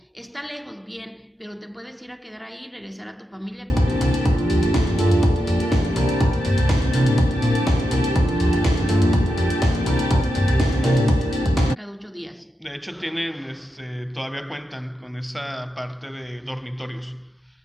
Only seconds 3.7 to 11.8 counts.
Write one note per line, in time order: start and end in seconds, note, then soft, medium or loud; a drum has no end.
3.70 4.22 G3 medium
3.70 4.22 C4 medium
3.70 4.23 D4 medium
3.70 4.23 E4 medium
3.70 4.24 G4 medium
3.70 4.23 A#4 medium
3.70 4.24 A5 medium
3.76 3.99 E3 medium
3.76 4.00 A#3 medium
3.76 4.02 C4 loud
3.76 4.02 G4 medium
3.76 kick loud
3.76 closed hi-hat medium
3.76 shaker medium
3.89 closed hi-hat soft
3.89 shaker soft
4.00 4.11 C2 loud
4.00 4.14 E3 medium
4.00 4.14 A#3 medium
4.00 4.14 C4 medium
4.00 4.12 G4 medium
4.00 closed hi-hat medium
4.00 shaker loud
4.13 4.25 A#3 medium
4.13 4.26 C4 medium
4.13 4.25 G4 medium
4.13 closed hi-hat medium
4.13 shaker soft
4.25 4.45 G1 loud
4.25 4.62 F3 medium
4.25 4.96 G3 medium
4.25 4.96 A#3 medium
4.25 4.63 A#3 medium
4.25 4.96 D4 medium
4.25 4.63 D4 medium
4.25 4.96 F4 medium
4.25 11.76 G4 medium
4.25 4.61 G4 medium
4.25 4.96 A4 medium
4.25 11.76 A5 medium
4.25 kick loud
4.25 closed hi-hat medium
4.25 shaker medium
4.38 closed hi-hat soft
4.50 4.60 D2 medium
4.50 open hi-hat loud
4.50 shaker medium
4.62 4.81 G1 medium
4.62 4.74 A#3 medium
4.62 4.74 D4 medium
4.62 4.74 G4 medium
4.62 closed hi-hat soft
4.62 shaker soft
4.74 4.97 F3 medium
4.74 4.98 A#3 medium
4.74 4.99 D4 loud
4.74 5.00 G4 loud
4.74 kick loud
4.74 snare loud
4.74 closed hi-hat medium
4.87 4.96 G1 medium
4.87 closed hi-hat soft
4.87 shaker soft
4.98 5.13 G2 medium
4.98 5.11 F3 medium
4.98 5.93 G3 medium
4.98 5.93 A#3 medium
4.98 5.12 A#3 medium
4.98 5.93 D4 medium
4.98 5.11 D4 medium
4.98 5.94 F4 medium
4.98 5.09 G4 medium
4.98 5.94 A4 loud
4.98 open hi-hat loud
4.98 shaker medium
5.11 5.20 E2 medium
5.11 5.37 A#3 soft
5.11 5.36 D4 soft
5.11 5.34 G4 medium
5.11 closed hi-hat medium
5.11 shaker soft
5.23 kick loud
5.23 closed hi-hat medium
5.23 shaker soft
5.35 5.45 F2 soft
5.35 5.62 A#3 medium
5.35 5.60 D4 medium
5.35 5.58 G4 medium
5.35 closed hi-hat soft
5.35 shaker soft
5.47 5.57 F2 medium
5.47 open hi-hat loud
5.47 shaker medium
5.59 5.71 A#3 soft
5.59 5.72 D4 soft
5.59 5.71 G4 medium
5.59 closed hi-hat soft
5.59 shaker soft
5.71 5.95 F3 medium
5.71 5.96 A#3 medium
5.71 5.97 D4 loud
5.71 5.97 G4 loud
5.71 kick loud
5.71 snare loud
5.71 closed hi-hat medium
5.85 closed hi-hat soft
5.85 shaker soft
5.95 6.06 C2 loud
5.95 6.09 E3 medium
5.95 6.18 G3 medium
5.95 6.09 A#3 medium
5.95 6.18 C4 medium
5.95 6.09 C4 medium
5.95 6.18 D4 medium
5.95 6.18 E4 medium
5.95 6.07 G4 medium
5.95 6.18 A#4 medium
5.95 open hi-hat loud
5.95 shaker loud
6.08 6.20 A#3 medium
6.08 6.20 C4 medium
6.08 6.20 G4 medium
6.08 closed hi-hat medium
6.08 shaker soft
6.20 6.40 C2 loud
6.20 6.58 E3 medium
6.20 6.28 G3 medium
6.20 6.58 A#3 medium
6.20 6.28 C4 medium
6.20 6.58 C4 loud
6.20 6.28 D4 medium
6.20 6.29 E4 medium
6.20 6.56 G4 medium
6.20 6.29 A#4 loud
6.20 kick loud
6.20 closed hi-hat medium
6.20 shaker soft
6.33 closed hi-hat soft
6.45 6.55 G2 medium
6.45 open hi-hat loud
6.45 shaker medium
6.57 6.76 C2 medium
6.57 6.69 A#3 medium
6.57 6.69 C4 medium
6.57 6.69 G4 medium
6.57 closed hi-hat soft
6.57 shaker soft
6.69 6.92 E3 medium
6.69 6.93 A#3 loud
6.69 6.94 C4 loud
6.69 6.95 G4 loud
6.69 kick loud
6.69 snare loud
6.69 closed hi-hat medium
6.82 6.91 C2 medium
6.82 closed hi-hat soft
6.82 shaker soft
6.93 7.08 C3 medium
6.93 7.06 E3 medium
6.93 8.13 G3 medium
6.93 7.07 A#3 medium
6.93 8.13 C4 medium
6.93 7.07 C4 medium
6.93 8.13 D4 medium
6.93 8.13 E4 medium
6.93 7.05 G4 medium
6.93 8.13 A#4 medium
6.93 open hi-hat loud
6.93 shaker medium
7.06 7.16 A2 medium
7.06 7.32 A#3 soft
7.06 7.31 C4 medium
7.06 7.29 G4 medium
7.06 closed hi-hat medium
7.06 shaker soft
7.18 kick loud
7.18 closed hi-hat medium
7.18 shaker soft
7.30 7.40 A#2 soft
7.30 7.57 A#3 medium
7.30 7.55 C4 medium
7.30 7.53 G4 medium
7.30 closed hi-hat soft
7.30 shaker soft
7.42 7.52 A#2 medium
7.42 open hi-hat loud
7.42 shaker medium
7.54 7.66 A#3 soft
7.54 7.67 C4 soft
7.54 7.66 G4 medium
7.54 closed hi-hat medium
7.54 shaker soft
7.66 7.89 E3 medium
7.66 7.91 A#3 loud
7.66 7.92 C4 medium
7.66 7.92 G4 loud
7.66 kick loud
7.66 snare loud
7.66 closed hi-hat medium
7.80 closed hi-hat soft
7.80 shaker soft
7.91 8.01 C2 loud
7.91 8.04 E3 medium
7.91 8.04 A#3 medium
7.91 8.04 C4 medium
7.91 8.02 G4 medium
7.91 open hi-hat loud
7.91 shaker medium
8.03 8.15 A#3 medium
8.03 8.16 C4 medium
8.03 8.15 G4 medium
8.03 closed hi-hat medium
8.15 8.35 G1 loud
8.15 8.53 F3 medium
8.15 8.86 G3 medium
8.15 8.86 A#3 medium
8.15 8.53 A#3 medium
8.15 8.86 D4 medium
8.15 8.53 D4 medium
8.15 8.86 F4 medium
8.15 8.51 G4 medium
8.15 8.87 A4 medium
8.15 kick loud
8.15 closed hi-hat medium
8.15 shaker soft
8.29 closed hi-hat soft
8.40 8.50 D2 medium
8.40 open hi-hat loud
8.40 shaker medium
8.52 8.71 G1 medium
8.52 8.64 A#3 medium
8.52 8.64 D4 medium
8.52 8.64 G4 medium
8.52 closed hi-hat medium
8.52 shaker soft
8.64 8.87 F3 medium
8.64 8.88 A#3 medium
8.64 8.89 D4 medium
8.64 8.90 G4 medium
8.64 kick loud
8.64 snare loud
8.64 closed hi-hat medium
8.77 8.86 G1 medium
8.77 closed hi-hat soft
8.77 shaker soft
8.87 9.03 G2 medium
8.87 9.26 F3 medium
8.87 9.83 G3 medium
8.87 9.84 A#3 medium
8.87 9.26 A#3 medium
8.87 9.84 D4 medium
8.87 9.26 D4 medium
8.87 9.84 F4 medium
8.87 9.24 G4 medium
8.87 9.84 A4 loud
8.87 open hi-hat loud
8.87 shaker medium
9.02 9.11 E2 medium
9.02 closed hi-hat medium
9.02 shaker soft
9.13 kick loud
9.13 closed hi-hat medium
9.13 shaker soft
9.25 9.35 F2 soft
9.25 9.61 A#3 medium
9.25 9.62 D4 medium
9.25 9.62 G4 medium
9.25 closed hi-hat soft
9.25 shaker soft
9.38 9.48 F2 loud
9.38 open hi-hat loud
9.38 shaker medium
9.50 closed hi-hat medium
9.50 shaker soft
9.62 9.85 F3 medium
9.62 9.86 A#3 medium
9.62 9.87 D4 medium
9.62 9.87 G4 medium
9.62 kick loud
9.62 snare loud
9.62 closed hi-hat medium
9.75 closed hi-hat soft
9.75 shaker soft
9.86 9.96 C2 loud
9.86 9.99 E3 medium
9.86 10.08 G3 medium
9.86 10.00 A#3 medium
9.86 10.08 C4 medium
9.86 9.99 C4 medium
9.86 10.08 D4 medium
9.86 10.08 E4 medium
9.86 9.97 G4 medium
9.86 10.08 A#4 medium
9.86 open hi-hat loud
9.86 shaker medium
9.99 10.10 A#3 medium
9.99 10.11 C4 medium
9.99 10.10 G4 medium
9.99 closed hi-hat medium
10.10 10.30 C2 loud
10.10 10.48 E3 medium
10.10 10.18 G3 medium
10.10 10.48 A#3 medium
10.10 10.19 C4 medium
10.10 10.48 C4 medium
10.10 10.19 D4 medium
10.10 10.19 E4 medium
10.10 10.46 G4 loud
10.10 10.19 A#4 loud
10.10 kick loud
10.10 closed hi-hat medium
10.10 shaker medium
10.24 closed hi-hat soft
10.24 shaker soft
10.34 10.45 G2 medium
10.34 open hi-hat loud
10.34 shaker loud
10.47 10.67 C2 medium
10.47 10.59 A#3 medium
10.47 10.59 C4 medium
10.47 10.59 G4 medium
10.47 closed hi-hat medium
10.47 shaker soft
10.59 10.82 E3 medium
10.59 10.83 A#3 medium
10.59 10.84 C4 loud
10.59 10.85 G4 loud
10.59 kick loud
10.59 snare loud
10.59 closed hi-hat medium
10.72 10.81 C2 medium
10.72 closed hi-hat soft
10.72 shaker soft
10.83 10.98 C3 medium
10.83 10.97 E3 medium
10.83 11.76 G3 medium
10.83 10.97 A#3 medium
10.83 11.76 C4 medium
10.83 10.97 C4 medium
10.83 11.76 D4 medium
10.83 11.76 E4 medium
10.83 10.95 G4 medium
10.83 11.76 A#4 medium
10.83 snare medium
10.83 open hi-hat loud
10.83 shaker medium
10.96 11.06 A2 medium
10.96 11.23 A#3 soft
10.96 11.21 C4 soft
10.96 11.19 G4 medium
10.96 closed hi-hat medium
10.96 shaker soft
11.08 kick loud
11.08 closed hi-hat medium
11.08 shaker soft
11.21 11.47 A#3 medium
11.21 11.46 C4 medium
11.21 11.44 G4 medium
11.21 closed hi-hat soft
11.21 shaker soft
11.33 open hi-hat loud
11.33 shaker medium
11.45 11.56 A#3 soft
11.45 11.57 C4 medium
11.45 11.57 G4 medium
11.45 kick medium
11.45 closed hi-hat medium
11.57 11.68 C3 soft
11.57 11.76 E3 medium
11.57 11.76 A#3 medium
11.57 11.76 C4 loud
11.57 11.76 G4 medium
11.57 kick loud
11.57 snare loud
11.57 closed hi-hat medium
11.57 shaker medium
11.70 11.76 C3 loud
11.70 closed hi-hat soft
11.70 shaker soft